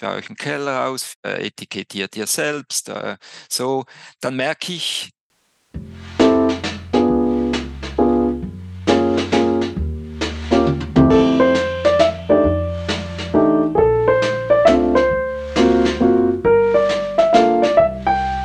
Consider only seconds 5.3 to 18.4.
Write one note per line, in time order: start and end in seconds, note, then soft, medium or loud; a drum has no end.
5.74 7.05 F1 medium
5.74 brush sweep soft
5.74 kick soft
6.19 6.46 C4 soft
6.19 6.47 E4 medium
6.19 6.46 G4 soft
6.19 6.47 A4 medium
6.19 snare soft
6.19 hi-hat pedal soft
6.49 snare soft
6.64 snare soft
6.64 hi-hat pedal soft
6.93 7.50 B3 soft
6.93 7.51 D4 soft
6.93 7.51 F4 soft
6.93 7.51 G#4 soft
6.93 snare soft
7.08 8.38 C#2 medium
7.08 brush sweep soft
7.08 kick soft
7.53 snare soft
7.53 hi-hat pedal soft
7.83 snare soft
7.98 8.25 B3 soft
7.98 8.25 D4 soft
7.98 8.25 F4 soft
7.98 8.25 G#4 soft
8.42 9.73 F#2 medium
8.42 brush sweep soft
8.42 kick soft
8.87 9.15 A#3 soft
8.87 9.15 C#4 soft
8.87 9.15 F4 soft
8.87 9.15 G#4 soft
8.87 snare soft
8.87 hi-hat pedal soft
9.17 snare soft
9.32 9.59 A#3 soft
9.32 9.59 C#4 soft
9.32 9.59 F4 soft
9.32 9.59 G#4 soft
9.32 snare soft
9.32 hi-hat pedal soft
9.61 snare soft
9.76 10.91 D#2 medium
9.76 brush sweep soft
9.76 kick soft
10.21 snare soft
10.21 hi-hat pedal soft
10.51 10.64 A#3 soft
10.51 10.65 C#4 soft
10.51 10.65 F4 soft
10.51 10.65 G4 medium
10.51 snare soft
10.66 mid tom soft
10.80 mid tom soft
10.95 11.09 D#2 medium
10.95 11.52 F2 soft
10.95 11.52 A3 soft
10.95 11.52 C4 soft
10.95 11.52 E4 soft
10.95 11.52 G4 medium
10.95 mid tom soft
11.10 12.40 F2 medium
11.10 11.17 A4 medium
11.10 brush sweep soft
11.10 kick medium
11.10 ride medium
11.40 11.86 C5 medium
11.55 snare soft
11.55 hi-hat pedal soft
11.85 11.99 D5 medium
11.85 snare soft
11.99 12.07 E5 medium
11.99 snare soft
11.99 hi-hat pedal soft
12.29 12.42 A3 soft
12.29 12.43 D4 soft
12.29 12.43 D#4 soft
12.29 12.43 G4 medium
12.29 13.59 D5 medium
12.44 13.29 F2 medium
12.44 brush sweep soft
12.44 kick soft
12.88 snare soft
12.88 hi-hat pedal medium
13.18 snare soft
13.33 13.75 A1 medium
13.33 13.60 A3 medium
13.33 13.60 D4 soft
13.33 13.60 D#4 soft
13.33 13.61 G4 medium
13.75 14.63 A#1 medium
13.75 13.78 G#4 medium
13.75 14.08 A4 medium
13.75 brush sweep soft
13.75 kick soft
14.08 14.53 C5 medium
14.22 snare soft
14.22 hi-hat pedal soft
14.50 14.65 D5 medium
14.65 15.08 C#2 medium
14.65 14.94 A3 soft
14.65 14.94 C4 soft
14.65 14.94 D4 soft
14.65 14.94 F4 medium
14.65 14.72 E5 medium
14.65 snare soft
14.65 hi-hat pedal soft
14.95 16.25 C5 medium
14.95 snare soft
15.11 15.96 D2 medium
15.11 brush sweep soft
15.11 kick soft
15.56 15.83 A#3 medium
15.56 15.83 C4 soft
15.56 15.83 F4 soft
15.56 15.83 F#4 medium
15.56 snare soft
15.56 hi-hat pedal soft
15.85 snare soft
16.00 16.41 F#1 medium
16.00 16.27 A#3 soft
16.00 16.27 C4 soft
16.00 16.27 F4 soft
16.00 16.27 F#4 medium
16.44 17.74 G1 medium
16.44 16.72 A#4 medium
16.44 brush sweep soft
16.44 kick soft
16.74 17.20 D5 medium
16.89 snare soft
16.89 hi-hat pedal soft
17.18 17.34 E5 medium
17.18 snare soft
17.33 17.60 A#3 soft
17.33 17.61 D4 soft
17.33 17.61 F4 soft
17.33 17.61 A4 soft
17.33 17.61 F5 medium
17.33 snare soft
17.33 hi-hat pedal soft
17.62 17.77 D5 medium
17.62 snare soft
17.77 18.44 C2 medium
17.77 17.84 E5 medium
17.77 brush sweep soft
17.77 kick soft
18.07 18.44 G5 medium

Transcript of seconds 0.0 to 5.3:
bei euch im Keller aus? Äh, etikettiert ihr selbst? Äh, so, dann merke ich,